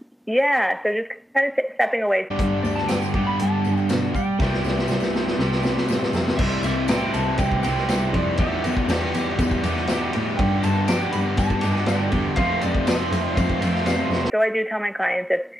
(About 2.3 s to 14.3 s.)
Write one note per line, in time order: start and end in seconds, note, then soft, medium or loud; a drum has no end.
2.30 3.12 G2 medium
2.30 3.13 D3 medium
2.30 3.16 G3 medium
2.30 3.13 B3 medium
2.30 3.13 D4 medium
2.30 3.14 G4 loud
2.30 2.62 D5 loud
2.39 2.59 G2 medium
2.39 kick loud
2.39 closed hi-hat medium
2.63 2.84 D2 medium
2.63 2.75 D5 medium
2.63 tambourine medium
2.76 2.88 A5 loud
2.76 snare soft
2.76 tambourine soft
2.88 3.09 G2 medium
2.88 3.27 G5 loud
2.88 snare loud
2.88 closed hi-hat medium
2.88 tambourine medium
3.02 tambourine medium
3.14 3.34 G2 medium
3.14 4.14 G2 medium
3.14 4.14 D3 medium
3.14 4.39 G3 medium
3.14 4.13 B3 medium
3.14 4.13 D4 medium
3.14 4.42 G4 medium
3.14 kick medium
3.27 3.40 B5 medium
3.39 3.60 G2 medium
3.39 3.87 A5 medium
3.39 closed hi-hat medium
3.64 3.85 G2 medium
3.64 tambourine medium
3.77 tambourine soft
3.89 4.30 B2 medium
3.89 snare loud
3.89 closed hi-hat medium
3.89 tambourine medium
4.15 5.86 G5 loud
4.15 kick medium
4.15 tambourine medium
4.39 4.59 C2 loud
4.39 5.38 C3 medium
4.39 5.38 E3 loud
4.39 5.39 G3 medium
4.39 5.39 E4 loud
4.39 5.39 G4 loud
4.39 kick loud
4.39 snare medium
4.39 tambourine soft
4.53 snare medium
4.64 4.85 C2 medium
4.64 snare medium
4.64 tambourine medium
4.78 snare medium
4.78 tambourine soft
4.88 5.29 C2 medium
4.88 snare medium
4.88 tambourine medium
5.00 snare medium
5.00 tambourine medium
5.13 snare medium
5.13 tambourine soft
5.27 snare medium
5.39 5.59 C2 loud
5.39 6.37 C3 medium
5.39 6.38 E3 medium
5.39 6.38 G3 medium
5.39 6.39 E4 medium
5.39 6.39 G4 medium
5.39 snare medium
5.52 snare medium
5.63 5.85 C3 medium
5.63 snare medium
5.63 tambourine medium
5.77 snare medium
5.88 6.09 A2 medium
5.88 snare medium
5.88 tambourine loud
6.03 snare medium
6.13 6.34 F2 medium
6.13 snare loud
6.13 tambourine medium
6.27 snare medium
6.27 tambourine soft
6.37 6.60 C2 medium
6.37 6.89 C3 loud
6.37 6.89 E3 medium
6.37 6.65 G3 loud
6.37 6.63 C4 loud
6.37 6.62 E5 loud
6.37 kick loud
6.37 crash loud
6.41 6.62 E4 loud
6.63 6.85 C2 medium
6.63 6.89 G3 medium
6.63 6.90 C4 medium
6.63 6.92 E4 medium
6.63 6.89 E5 loud
6.63 ride medium
6.63 tambourine medium
6.88 7.10 A2 loud
6.88 7.88 E3 medium
6.88 7.66 G3 medium
6.88 7.64 C4 medium
6.88 7.63 E4 medium
6.88 7.12 G5 loud
6.88 snare loud
6.88 ride loud
6.88 tambourine loud
7.14 7.36 C2 medium
7.14 7.39 A5 loud
7.14 ride medium
7.14 tambourine medium
7.38 7.60 C2 loud
7.38 7.62 G5 loud
7.38 kick loud
7.38 ride loud
7.38 tambourine medium
7.52 kick medium
7.63 7.86 C2 medium
7.63 7.89 G3 medium
7.63 7.89 C4 medium
7.63 7.90 E4 medium
7.63 8.15 G5 loud
7.63 ride medium
7.63 tambourine medium
7.77 snare soft
7.88 8.11 C2 medium
7.88 8.37 C3 loud
7.88 8.37 E3 loud
7.88 8.16 G3 loud
7.88 8.14 C4 loud
7.88 8.13 E4 loud
7.88 snare medium
7.88 ride medium
7.88 tambourine loud
8.13 8.35 F2 loud
8.13 8.39 G3 medium
8.13 8.38 C4 medium
8.13 8.37 E4 medium
8.13 8.39 D5 medium
8.13 kick medium
8.13 ride medium
8.37 8.88 E2 medium
8.37 8.60 E2 loud
8.37 8.88 B2 loud
8.37 8.65 E3 loud
8.37 8.65 G3 loud
8.37 8.64 B3 loud
8.37 8.63 G4 loud
8.37 9.85 E5 loud
8.37 kick loud
8.37 ride loud
8.64 8.86 E2 medium
8.64 8.87 E3 medium
8.64 8.89 G3 medium
8.64 8.90 B3 medium
8.64 8.90 G4 medium
8.64 ride medium
8.64 tambourine medium
8.77 kick medium
8.88 9.10 E2 loud
8.88 9.64 E3 medium
8.88 9.64 G3 medium
8.88 9.63 B3 medium
8.88 9.61 G4 medium
8.88 snare loud
8.88 ride loud
8.88 tambourine medium
9.14 9.35 E2 medium
9.14 ride medium
9.14 tambourine medium
9.39 9.60 E2 loud
9.39 kick loud
9.39 ride loud
9.39 tambourine medium
9.51 kick medium
9.62 9.84 E2 medium
9.62 9.88 E3 medium
9.62 9.89 G3 medium
9.62 9.89 B3 medium
9.62 9.90 G4 medium
9.62 ride medium
9.62 tambourine medium
9.76 snare soft
9.87 10.09 E2 medium
9.87 10.37 E2 medium
9.87 10.37 B2 medium
9.87 10.14 E3 loud
9.87 10.14 G3 loud
9.87 10.13 B3 loud
9.87 snare loud
9.87 ride medium
9.87 tambourine loud
9.91 10.12 G4 loud
10.13 10.35 A2 medium
10.13 10.38 E3 medium
10.13 10.37 G3 medium
10.13 10.37 B3 medium
10.13 10.37 G4 medium
10.13 ride medium
10.37 10.88 G2 medium
10.37 10.60 G2 loud
10.37 10.88 D3 loud
10.37 10.65 G3 loud
10.37 10.64 B3 loud
10.37 10.63 D4 loud
10.37 10.62 G4 loud
10.37 10.63 G5 loud
10.37 kick loud
10.37 ride loud
10.63 10.85 G2 loud
10.63 10.86 G3 medium
10.63 10.87 B3 medium
10.63 10.88 D4 medium
10.63 10.89 G4 medium
10.63 10.89 A5 loud
10.63 ride medium
10.63 tambourine medium
10.88 11.09 F3 medium
10.88 11.64 G3 medium
10.88 11.63 B3 medium
10.88 11.62 D4 medium
10.88 11.61 G4 medium
10.88 11.11 G5 loud
10.88 snare loud
10.88 ride loud
10.88 tambourine loud
11.12 11.35 G2 loud
11.12 11.19 B5 loud
11.12 ride medium
11.12 tambourine medium
11.37 11.59 G2 loud
11.37 11.89 A5 loud
11.37 kick loud
11.37 ride loud
11.37 tambourine medium
11.50 kick medium
11.61 11.84 G2 loud
11.61 11.87 G3 medium
11.61 11.87 B3 medium
11.61 11.88 D4 medium
11.61 11.88 G4 medium
11.61 ride medium
11.61 tambourine medium
11.75 snare soft
11.86 12.35 G2 loud
11.86 12.08 G2 medium
11.86 12.35 D3 loud
11.86 12.12 G3 loud
11.86 12.11 B3 loud
11.86 12.10 D4 loud
11.86 12.10 G4 loud
11.86 12.36 G5 medium
11.86 snare loud
11.86 ride medium
11.86 tambourine medium
12.11 12.33 E2 medium
12.11 12.36 G3 medium
12.11 12.36 B3 medium
12.11 12.35 D4 medium
12.11 12.35 G4 medium
12.11 kick medium
12.11 ride medium
12.36 12.87 F2 loud
12.36 12.58 F2 loud
12.36 12.87 C3 loud
12.36 12.62 F3 loud
12.36 12.61 A3 loud
12.36 12.61 C4 medium
12.36 12.59 F4 loud
12.36 12.62 F5 loud
12.36 kick loud
12.36 ride loud
12.36 tambourine soft
12.60 12.84 F2 medium
12.60 12.85 F3 medium
12.60 12.86 A3 medium
12.60 12.88 C4 medium
12.60 12.87 F4 medium
12.60 12.85 D5 medium
12.60 ride medium
12.60 tambourine medium
12.75 kick medium
12.86 13.08 F2 medium
12.86 13.63 F3 medium
12.86 13.61 A3 medium
12.86 13.60 C4 medium
12.86 13.59 F4 medium
12.86 13.35 E5 medium
12.86 snare loud
12.86 ride loud
12.86 tambourine medium
13.11 13.33 F2 medium
13.11 ride medium
13.11 tambourine medium
13.36 13.58 F2 loud
13.36 13.85 F5 medium
13.36 kick loud
13.36 ride loud
13.36 tambourine medium
13.50 kick medium
13.61 13.83 F2 medium
13.61 13.86 F3 medium
13.61 13.86 A3 medium
13.61 13.87 C4 medium
13.61 13.87 F4 medium
13.61 ride medium
13.61 tambourine medium
13.75 snare soft
13.85 14.30 F2 loud
13.85 14.07 F2 medium
13.85 14.30 C3 loud
13.85 14.12 F3 loud
13.85 14.11 A3 loud
13.85 14.10 C4 loud
13.85 14.09 F4 loud
13.85 14.21 F5 medium
13.85 snare medium
13.85 ride medium
13.85 tambourine medium
14.09 14.30 F2 loud
14.09 14.30 A3 medium
14.09 14.30 C4 medium
14.09 14.30 F4 medium
14.09 snare medium
14.09 tambourine soft
14.13 14.30 F3 medium
14.25 snare loud